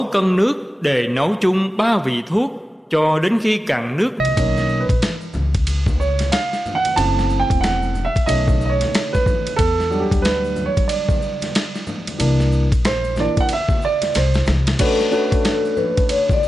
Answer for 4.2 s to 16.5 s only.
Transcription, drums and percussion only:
4.25 ride medium
4.25 high conga medium
4.25 maracas soft
4.37 kick loud
4.37 ride medium
4.37 maracas medium
4.57 snare soft
4.57 maracas soft
4.69 maracas soft
4.89 kick medium
4.89 ride medium
4.89 maracas soft
5.02 snare loud
5.02 hi-hat pedal soft
5.02 ride medium
5.02 low conga medium
5.02 maracas medium
5.21 maracas soft
5.33 low conga medium
5.33 maracas soft
5.54 kick medium
5.54 ride medium
5.54 maracas soft
5.67 ride medium
5.67 high conga soft
5.67 maracas medium
5.86 kick loud
5.86 high conga medium
5.86 maracas soft
6.01 maracas soft
6.19 snare soft
6.19 ride medium
6.19 high conga medium
6.19 maracas soft
6.32 snare loud
6.32 hi-hat pedal medium
6.32 ride medium
6.32 maracas medium
6.53 snare soft
6.53 maracas soft
6.66 low conga medium
6.66 maracas soft
6.85 ride medium
6.85 high conga medium
6.85 maracas soft
6.97 ride medium
6.97 maracas medium
7.19 snare soft
7.19 maracas soft
7.30 maracas soft
7.50 kick medium
7.50 ride medium
7.50 maracas soft
7.64 snare loud
7.64 hi-hat pedal soft
7.64 ride medium
7.64 low conga medium
7.64 maracas medium
7.82 maracas soft
7.95 low conga medium
7.95 maracas soft
8.15 kick medium
8.15 ride medium
8.15 maracas soft
8.28 ride medium
8.28 high conga soft
8.28 maracas medium
8.48 kick medium
8.48 high conga medium
8.48 maracas soft
8.61 maracas soft
8.81 snare soft
8.81 ride medium
8.81 high conga medium
8.81 maracas soft
8.94 snare loud
8.94 hi-hat pedal medium
8.94 ride medium
8.94 maracas medium
9.14 kick medium
9.14 snare soft
9.14 maracas soft
9.26 kick medium
9.26 low conga medium
9.26 maracas medium
9.47 ride medium
9.47 high conga medium
9.47 maracas soft
9.59 kick loud
9.59 ride medium
9.59 maracas medium
9.80 snare soft
9.80 maracas soft
9.92 maracas soft
10.11 kick loud
10.11 ride medium
10.11 maracas soft
10.25 snare loud
10.25 hi-hat pedal soft
10.25 ride medium
10.25 low conga medium
10.25 maracas medium
10.44 maracas soft
10.56 low conga medium
10.56 maracas soft
10.76 kick medium
10.76 ride medium
10.76 maracas soft
10.89 ride medium
10.89 high conga soft
10.89 maracas medium
11.09 kick loud
11.09 high conga medium
11.09 maracas soft
11.22 maracas soft
11.42 snare soft
11.42 ride medium
11.42 high conga medium
11.42 maracas soft
11.55 snare loud
11.55 hi-hat pedal medium
11.55 ride medium
11.55 maracas medium
11.75 snare soft
11.75 maracas soft
11.87 low conga medium
11.87 maracas soft
12.07 ride medium
12.07 high conga medium
12.07 maracas soft
12.20 ride medium
12.20 maracas medium
12.40 snare soft
12.40 maracas soft
12.52 maracas soft
12.72 kick medium
12.72 ride medium
12.72 maracas soft
12.85 snare loud
12.85 hi-hat pedal soft
12.85 ride medium
12.85 low conga medium
12.85 maracas medium
13.04 maracas soft
13.16 snare soft
13.16 low conga medium
13.16 maracas soft
13.36 kick medium
13.36 ride medium
13.36 maracas soft
13.49 ride medium
13.49 high conga soft
13.49 maracas medium
13.69 kick loud
13.69 high conga medium
13.69 maracas soft
13.82 maracas soft
14.02 snare soft
14.02 ride medium
14.02 high conga medium
14.02 maracas soft
14.14 snare medium
14.14 hi-hat pedal medium
14.14 ride medium
14.14 maracas medium
14.34 snare medium
14.34 maracas soft
14.46 snare medium
14.46 low conga medium
14.46 maracas soft
14.67 snare medium
14.67 ride medium
14.67 high conga medium
14.67 maracas soft
14.79 kick loud
14.79 crash loud
14.79 ride medium
14.79 maracas medium
15.00 snare soft
15.00 maracas soft
15.12 maracas soft
15.32 kick loud
15.32 ride medium
15.32 maracas soft
15.45 snare loud
15.45 hi-hat pedal soft
15.45 ride medium
15.45 low conga medium
15.45 maracas medium
15.65 maracas soft
15.77 low conga medium
15.77 maracas soft
15.97 kick medium
15.97 ride medium
15.97 maracas soft
16.09 ride medium
16.09 high conga soft
16.09 maracas medium
16.29 kick medium
16.29 high conga medium
16.29 maracas soft
16.43 maracas soft

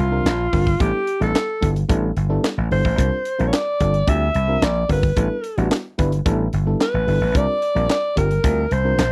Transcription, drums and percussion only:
0.26 snare loud
0.26 clap medium
0.26 closed hi-hat loud
0.53 kick loud
0.53 open hi-hat medium
0.67 kick loud
0.80 kick loud
0.80 closed hi-hat loud
1.07 closed hi-hat medium
1.22 closed hi-hat soft
1.35 snare loud
1.35 clap loud
1.35 closed hi-hat loud
1.62 kick loud
1.62 closed hi-hat medium
1.76 closed hi-hat medium
1.90 kick loud
1.90 closed hi-hat loud
2.17 closed hi-hat medium
2.44 snare loud
2.44 clap medium
2.44 closed hi-hat loud
2.71 open hi-hat medium
2.85 kick medium
2.98 kick loud
2.98 closed hi-hat loud
3.25 closed hi-hat medium
3.40 closed hi-hat soft
3.53 snare loud
3.53 clap loud
3.53 closed hi-hat loud
3.80 kick loud
3.80 closed hi-hat medium
3.94 closed hi-hat medium
4.07 kick loud
4.07 closed hi-hat loud
4.34 closed hi-hat medium
4.62 snare loud
4.62 clap medium
4.62 closed hi-hat loud
4.89 kick loud
4.89 open hi-hat medium
5.03 kick loud
5.16 kick loud
5.16 closed hi-hat loud
5.44 closed hi-hat medium
5.58 closed hi-hat medium
5.71 snare loud
5.71 clap loud
5.71 closed hi-hat loud
5.99 kick medium
5.99 closed hi-hat medium
6.12 closed hi-hat medium
6.26 kick loud
6.26 closed hi-hat loud
6.53 closed hi-hat medium
6.81 snare loud
6.81 clap medium
6.81 closed hi-hat loud
7.08 open hi-hat medium
7.35 kick loud
7.35 closed hi-hat loud
7.62 closed hi-hat medium
7.76 closed hi-hat soft
7.89 snare loud
7.89 clap medium
7.89 closed hi-hat loud
8.17 kick loud
8.17 closed hi-hat medium
8.31 closed hi-hat medium
8.44 kick loud
8.44 closed hi-hat loud
8.71 closed hi-hat medium
8.99 snare loud
8.99 clap medium
8.99 closed hi-hat loud

